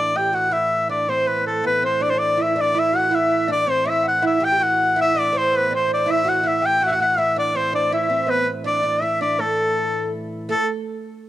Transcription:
0.00 1.62 A2 medium
0.00 1.62 E3 medium
0.00 0.15 D4 medium
0.00 0.18 D5 medium
0.16 0.33 G4 medium
0.16 0.36 G5 medium
0.33 0.51 F#4 medium
0.33 0.54 F#5 medium
0.51 0.89 E4 medium
0.51 0.90 E5 loud
0.89 1.08 D4 medium
0.89 1.11 D5 medium
1.09 1.28 C4 medium
1.09 1.29 C5 medium
1.27 1.46 B3 medium
1.27 1.46 B4 medium
1.46 1.63 A3 soft
1.46 1.64 A4 medium
1.64 6.06 A2 medium
1.64 6.06 E3 medium
1.64 1.83 B3 medium
1.64 1.85 B4 medium
1.64 1.83 B4 medium
1.82 2.00 C4 medium
1.82 2.04 C5 medium
2.00 2.13 D4 medium
2.00 2.11 D5 medium
2.00 2.16 D5 medium
2.10 2.20 C5 medium
2.14 2.37 D4 medium
2.14 2.41 D5 medium
2.19 2.43 D5 medium
2.37 2.55 E4 medium
2.37 2.56 E5 medium
2.42 2.62 E5 medium
2.56 2.74 D4 medium
2.56 2.74 D5 medium
2.61 2.80 D5 loud
2.74 2.92 E4 medium
2.74 2.95 E5 medium
2.79 2.98 E5 loud
2.93 3.11 F#4 medium
2.93 3.04 F#5 medium
2.93 3.16 F#5 loud
3.05 3.14 F#5 medium
3.11 3.46 E4 medium
3.11 3.49 E5 medium
3.11 3.50 E5 loud
3.48 3.66 D4 medium
3.48 3.61 D5 medium
3.52 3.72 D5 loud
3.61 3.68 D5 medium
3.66 3.85 C4 medium
3.66 3.85 C5 medium
3.70 3.91 C5 loud
3.85 4.20 E4 medium
3.85 4.05 E5 loud
3.85 4.06 E5 loud
4.03 4.24 F#5 loud
4.08 4.23 F#5 loud
4.22 4.40 E4 loud
4.22 4.41 E5 medium
4.26 4.46 E5 loud
4.40 4.51 G4 medium
4.40 4.58 G5 medium
4.45 4.64 G5 loud
4.52 4.59 G4 medium
4.59 4.94 F#4 medium
4.59 4.95 F#5 loud
4.59 4.98 F#5 medium
4.96 5.14 E4 medium
4.96 5.31 E5 loud
5.01 5.20 E5 loud
5.14 5.32 D4 medium
5.19 5.39 D5 loud
5.33 5.52 C4 medium
5.33 5.68 C5 medium
5.37 5.58 C5 medium
5.52 5.71 B3 medium
5.56 5.73 B4 loud
5.70 5.87 C4 medium
5.70 5.76 D5 medium
5.75 6.04 C5 medium
5.75 5.90 C5 medium
5.88 6.05 D4 medium
5.94 6.12 D5 medium
6.06 10.54 A2 medium
6.06 10.54 E3 medium
6.06 6.24 E4 medium
6.06 6.24 E5 medium
6.11 6.30 E5 loud
6.24 6.43 F#4 medium
6.24 6.43 F#5 medium
6.29 6.49 F#5 loud
6.43 6.62 E4 medium
6.43 6.63 E5 medium
6.43 6.67 E5 medium
6.62 6.80 G4 medium
6.62 6.82 G5 medium
6.62 6.85 G5 loud
6.80 6.89 F#4 medium
6.80 6.88 F#5 medium
6.87 6.99 F#4 medium
6.87 6.93 E5 medium
6.87 6.97 F#5 medium
6.92 7.00 F#5 loud
6.98 7.18 F#4 medium
6.98 7.04 F#5 loud
6.98 7.20 F#5 loud
7.03 7.08 E5 medium
7.03 7.18 F#5 medium
7.17 7.35 E4 medium
7.17 7.36 E5 medium
7.17 7.37 E5 loud
7.36 7.55 D4 medium
7.36 7.53 D5 medium
7.36 7.58 D5 medium
7.54 7.73 C4 medium
7.54 7.72 C5 medium
7.54 7.74 C5 medium
7.73 7.90 D4 medium
7.73 7.93 D5 medium
7.73 7.91 D5 medium
7.91 8.09 E4 medium
7.91 8.30 E5 medium
7.91 8.31 E5 medium
8.10 8.29 C4 medium
8.27 8.45 B3 medium
8.27 8.47 B4 medium
8.27 8.48 B4 loud
8.64 8.82 D4 medium
8.64 9.03 D5 medium
8.64 9.03 D5 loud
8.83 9.02 D4 medium
9.01 9.20 E4 medium
9.01 9.40 E5 medium
9.01 9.21 E5 medium
9.21 9.40 D4 medium
9.21 9.42 D5 medium
9.39 10.09 A3 medium
9.39 10.13 A4 medium
9.39 10.14 A4 medium
10.49 10.67 A3 medium
10.49 10.67 A4 loud
10.49 10.68 A4 medium

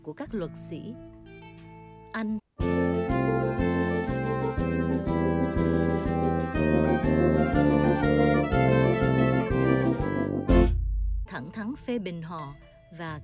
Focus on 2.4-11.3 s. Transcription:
2.59 3.00 F2 medium
2.59 4.53 A3 soft
2.59 4.53 C4 soft
2.59 3.05 A4 medium
2.59 2.90 D5 medium
2.59 concert bass drum medium
2.59 snare medium
2.59 crash soft
2.75 2.82 C4 soft
2.75 2.82 A4 soft
2.93 2.99 C4 soft
2.93 2.98 A4 soft
2.93 3.09 E5 medium
2.93 snare soft
3.08 3.50 C2 medium
3.08 3.55 F4 medium
3.08 3.39 F5 medium
3.08 concert bass drum medium
3.08 snare medium
3.26 3.32 C4 soft
3.26 3.32 A4 soft
3.41 3.48 C4 soft
3.41 3.48 A4 soft
3.41 3.56 C5 medium
3.57 3.99 F2 medium
3.57 4.04 A4 medium
3.57 3.88 C5 medium
3.57 concert bass drum medium
3.57 snare medium
3.75 3.81 C4 soft
3.75 3.81 A4 soft
3.91 3.97 C4 soft
3.91 3.97 A4 soft
3.91 3.98 D5 medium
4.07 4.48 C2 soft
4.07 5.02 C4 medium
4.07 4.39 C5 medium
4.07 concert bass drum medium
4.07 snare medium
4.24 4.30 C4 soft
4.24 4.30 A4 soft
4.24 snare soft
4.41 4.47 C4 soft
4.41 4.47 A4 soft
4.41 4.49 A#4 medium
4.41 snare soft
4.57 4.98 E2 medium
4.57 6.50 G3 medium
4.57 6.50 C4 medium
4.57 4.88 C5 medium
4.57 concert bass drum medium
4.57 snare medium
4.73 4.79 C4 soft
4.73 4.79 G4 soft
4.89 4.95 C4 soft
4.89 4.95 G4 soft
4.89 4.98 A4 medium
4.89 snare soft
5.07 5.47 E2 medium
5.07 5.52 E4 medium
5.07 6.50 G4 medium
5.07 concert bass drum medium
5.07 snare medium
5.22 5.28 C4 soft
5.22 5.29 G4 soft
5.39 5.45 C4 soft
5.39 5.45 G4 soft
5.55 5.96 E2 medium
5.55 6.01 E4 medium
5.55 concert bass drum medium
5.55 snare medium
5.72 5.78 C4 soft
5.72 5.78 G4 soft
5.88 5.94 C4 soft
5.88 5.94 G4 soft
6.05 6.46 E2 medium
6.05 6.54 C4 medium
6.05 concert bass drum medium
6.05 snare medium
6.21 6.27 C4 medium
6.21 6.27 G4 medium
6.21 snare soft
6.38 6.44 C4 medium
6.38 6.44 G4 soft
6.38 snare soft
6.54 6.95 D#2 medium
6.54 8.47 F3 medium
6.54 7.49 A3 medium
6.54 7.00 D#4 medium
6.54 6.84 D#5 medium
6.54 concert bass drum medium
6.54 snare medium
6.54 crash soft
6.70 6.76 A3 medium
6.70 6.76 C4 medium
6.70 6.76 F4 medium
6.86 6.92 A3 medium
6.86 6.92 C4 medium
6.86 6.92 F4 soft
6.86 7.03 G5 medium
6.86 snare medium
7.03 7.44 D#2 medium
7.03 7.49 C4 medium
7.03 7.37 A5 medium
7.03 concert bass drum medium
7.03 snare medium
7.19 7.25 A3 medium
7.19 7.25 C4 medium
7.19 7.25 F4 medium
7.35 7.42 A3 medium
7.35 7.41 C4 medium
7.35 7.41 F4 medium
7.35 7.52 F5 medium
7.52 7.94 D2 medium
7.52 8.51 A#3 medium
7.52 7.99 D4 medium
7.52 7.61 F5 medium
7.52 concert bass drum medium
7.52 snare medium
7.67 7.74 A#3 medium
7.67 7.74 F4 medium
7.67 7.85 D5 medium
7.84 7.91 A#3 medium
7.84 7.90 F4 medium
7.84 8.02 G5 medium
8.01 8.43 D2 medium
8.01 8.38 A#4 medium
8.01 8.16 F5 medium
8.01 concert bass drum medium
8.01 snare medium
8.17 8.24 A#3 medium
8.17 8.24 F4 medium
8.17 8.33 F5 medium
8.17 snare soft
8.34 8.40 A#3 medium
8.34 8.40 F4 medium
8.34 8.42 D5 medium
8.34 snare soft
8.43 8.51 E5 medium
8.51 8.92 C2 medium
8.51 9.46 F3 medium
8.51 9.50 A3 medium
8.51 9.46 A4 medium
8.51 8.66 F5 loud
8.51 concert bass drum medium
8.51 snare medium
8.68 8.74 A3 medium
8.68 8.74 C4 medium
8.68 8.74 F4 medium
8.68 8.83 C5 medium
8.84 8.90 A3 medium
8.84 8.90 C4 medium
8.84 8.90 F4 medium
8.84 8.92 D5 medium
8.84 snare medium
8.93 8.96 E5 medium
9.00 9.37 C2 medium
9.00 9.08 F5 loud
9.00 concert bass drum medium
9.00 snare medium
9.17 9.23 A3 medium
9.17 9.23 C4 medium
9.17 9.23 F4 medium
9.17 9.32 E5 medium
9.32 9.39 A3 medium
9.32 9.39 C4 medium
9.32 9.39 F4 medium
9.32 9.40 F5 medium
9.41 9.49 D5 medium
9.48 9.91 C2 medium
9.48 10.32 E3 medium
9.48 10.28 A#3 medium
9.48 9.96 G4 medium
9.48 9.65 C5 medium
9.48 concert bass drum medium
9.48 snare medium
9.65 9.72 A#3 medium
9.65 9.73 C4 medium
9.65 9.72 E4 medium
9.65 9.81 D5 medium
9.82 9.89 A#3 medium
9.82 9.89 C4 medium
9.82 9.89 E4 medium
9.82 9.91 G4 medium
9.91 9.95 A#4 medium
9.98 10.40 G1 medium
9.98 10.24 E4 medium
9.98 10.44 G4 medium
9.98 concert bass drum medium
9.98 snare medium
10.16 10.22 A#3 medium
10.16 10.22 C4 soft
10.16 10.22 E4 medium
10.31 10.38 A#3 medium
10.31 10.38 C4 medium
10.31 10.38 E4 soft
10.47 10.62 F2 medium
10.47 10.61 F3 medium
10.47 10.61 A3 medium
10.47 10.62 A3 medium
10.47 10.63 C4 medium
10.47 10.62 F4 medium
10.47 10.63 F4 medium
10.47 10.63 A4 medium
10.47 concert bass drum medium
10.47 snare medium
10.47 crash medium

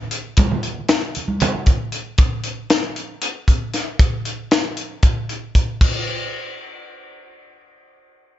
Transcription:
0.11 closed hi-hat medium
0.37 kick loud
0.37 closed hi-hat medium
0.37 high conga medium
0.37 low conga soft
0.51 low conga medium
0.63 closed hi-hat medium
0.89 snare medium
0.89 closed hi-hat medium
0.89 low conga soft
1.15 closed hi-hat medium
1.15 low conga soft
1.28 high conga medium
1.40 closed hi-hat medium
1.40 low conga medium
1.55 low conga soft
1.66 kick medium
1.66 closed hi-hat soft
1.66 low conga soft
1.92 closed hi-hat medium
2.18 kick loud
2.18 closed hi-hat medium
2.44 closed hi-hat medium
2.70 snare medium
2.70 closed hi-hat medium
2.96 closed hi-hat medium
3.22 closed hi-hat medium
3.48 kick medium
3.48 closed hi-hat medium
3.74 snare soft
3.74 closed hi-hat medium
3.99 kick medium
3.99 closed hi-hat medium
4.25 closed hi-hat medium
4.51 snare medium
4.51 closed hi-hat medium
4.77 closed hi-hat medium
5.03 kick medium
5.03 closed hi-hat medium
5.29 closed hi-hat medium
5.55 kick medium
5.55 closed hi-hat soft
5.81 kick medium
5.81 crash medium

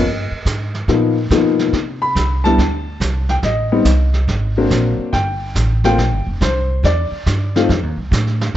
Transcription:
0.00 0.29 G2 medium
0.00 0.69 D#5 medium
0.00 brush sweep medium
0.31 muted upright bass stroke soft
0.45 0.87 G#2 medium
0.45 kick soft
0.45 snare medium
0.45 hi-hat pedal medium
0.74 snare soft
0.88 1.29 A#2 medium
0.88 1.14 F3 medium
0.88 1.14 A#3 soft
0.88 1.14 B3 medium
0.88 1.15 D#4 medium
0.88 brush sweep soft
0.88 kick soft
0.88 snare soft
1.31 1.72 B2 medium
1.31 1.74 F3 medium
1.31 1.74 A#3 medium
1.31 1.74 B3 medium
1.31 1.74 D#4 medium
1.31 kick soft
1.31 snare medium
1.31 hi-hat pedal medium
1.59 snare soft
1.73 2.14 C3 medium
1.73 brush sweep soft
1.73 kick soft
1.73 snare soft
2.02 2.41 B5 loud
2.15 2.57 C2 medium
2.15 kick soft
2.15 snare medium
2.15 hi-hat pedal medium
2.44 2.57 G3 medium
2.44 2.58 B3 medium
2.44 2.58 D4 medium
2.44 2.58 E4 medium
2.44 3.25 A5 medium
2.44 snare soft
2.58 2.99 D2 medium
2.58 brush sweep soft
2.58 kick soft
2.58 snare soft
3.00 3.42 C2 medium
3.00 kick soft
3.00 snare medium
3.00 hi-hat pedal medium
3.29 3.35 G5 medium
3.29 snare soft
3.43 3.84 A1 medium
3.43 4.67 D#5 medium
3.43 brush sweep soft
3.43 kick soft
3.43 snare soft
3.72 3.84 G3 medium
3.72 3.85 B3 medium
3.72 3.85 C4 medium
3.72 3.85 D#4 medium
3.85 4.27 C2 medium
3.85 kick soft
3.85 snare medium
3.85 hi-hat pedal medium
4.14 snare soft
4.28 4.69 G#1 medium
4.28 brush sweep soft
4.28 kick soft
4.28 snare soft
4.57 5.11 F#3 medium
4.57 5.11 A#3 medium
4.57 5.11 C4 medium
4.57 5.11 D4 medium
4.70 4.97 A#1 medium
4.70 kick soft
4.70 snare medium
4.70 hi-hat pedal medium
4.98 muted upright bass stroke soft
5.13 5.54 G1 medium
5.13 5.80 G5 medium
5.13 brush sweep soft
5.13 kick soft
5.13 snare soft
5.55 5.97 A1 medium
5.55 kick soft
5.55 snare medium
5.55 hi-hat pedal medium
5.84 5.97 A3 medium
5.84 5.98 A#3 medium
5.84 5.98 C4 medium
5.84 5.98 F4 medium
5.84 6.24 G5 loud
5.84 snare soft
5.98 6.12 A#1 medium
5.98 brush sweep soft
5.98 kick soft
5.98 snare soft
6.12 6.26 G1 medium
6.27 6.40 F1 medium
6.41 6.82 C2 medium
6.41 6.85 C5 medium
6.41 kick soft
6.41 snare medium
6.41 hi-hat pedal medium
6.83 7.10 E2 medium
6.83 7.66 D5 medium
6.83 brush sweep medium
6.83 kick soft
6.83 snare soft
7.11 muted upright bass stroke soft
7.26 7.68 G2 medium
7.26 kick soft
7.26 snare medium
7.26 hi-hat pedal soft
7.56 7.68 A3 medium
7.56 7.68 C4 medium
7.56 7.68 D#4 medium
7.56 7.68 F4 medium
7.56 snare soft
7.69 7.83 F2 medium
7.69 brush sweep medium
7.69 kick soft
7.69 snare soft
7.83 7.96 D#2 medium
7.97 8.11 C2 medium
8.11 8.53 A2 medium
8.11 kick soft
8.11 snare medium
8.11 hi-hat pedal medium
8.27 snare soft
8.41 snare soft

